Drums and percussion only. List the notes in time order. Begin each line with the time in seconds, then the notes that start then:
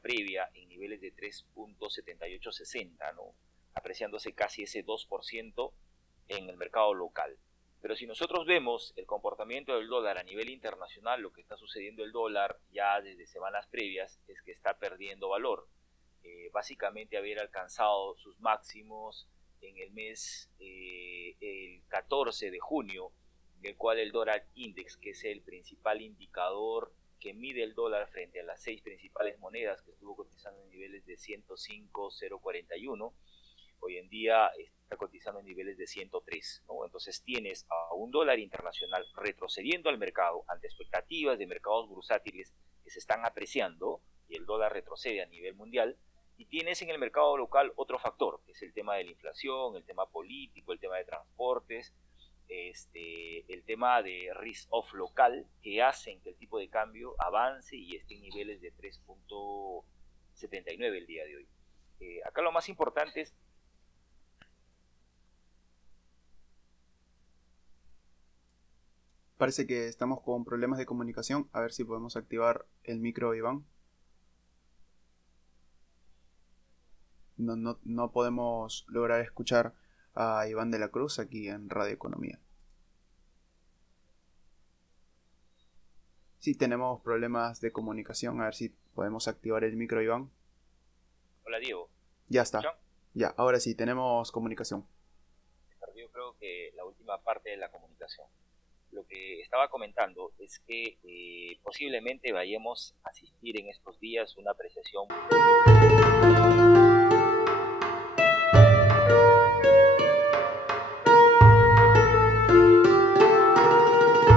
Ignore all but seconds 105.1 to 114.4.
105.66 darbuka dum
106.02 darbuka tek
107.10 darbuka ka
107.47 darbuka tek
107.64 darbuka ka
107.82 darbuka tek
108.54 darbuka dum
108.90 darbuka tek
109.44 darbuka ka
109.98 darbuka ka
110.33 darbuka tek
110.51 darbuka ka
110.69 darbuka tek
111.41 darbuka dum
111.77 darbuka tek
112.31 darbuka ka
112.85 darbuka ka
113.21 darbuka tek
113.40 darbuka ka
113.58 darbuka tek
114.29 darbuka dum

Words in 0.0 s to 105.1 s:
previa en niveles de 3.7860, ¿no? apreciándose casi ese 2% en el mercado local. Pero si nosotros vemos el comportamiento del dólar a nivel internacional, lo que está sucediendo el dólar ya desde semanas previas es que está perdiendo valor. Eh, básicamente haber alcanzado sus máximos en el mes eh, el 14 de junio, el cual el dólar index, que es el principal indicador que mide el dólar frente a las seis principales monedas que estuvo cotizando en niveles de 105.041, hoy en día está cotizando en niveles de 103. ¿no? Entonces tienes a un dólar internacional retrocediendo al mercado ante expectativas de mercados bursátiles que se están apreciando y el dólar retrocede a nivel mundial. Y tienes en el mercado local otro factor, que es el tema de la inflación, el tema político, el tema de transportes, este, el tema de risk-off local, que hacen que el tipo de cambio avance y esté en niveles de 3.79 el día de hoy. Eh, acá lo más importante es Parece que estamos con problemas de comunicación. A ver si podemos activar el micro, Iván. No, no, no podemos lograr escuchar a Iván de la Cruz aquí en Radio Economía. Sí, tenemos problemas de comunicación. A ver si podemos activar el micro, Iván. Hola, Diego. Ya está. Ya, ahora sí, tenemos comunicación. Yo creo que la última parte de la comunicación. Lo que estaba comentando es que eh, posiblemente vayamos a asistir en estos días una apreciación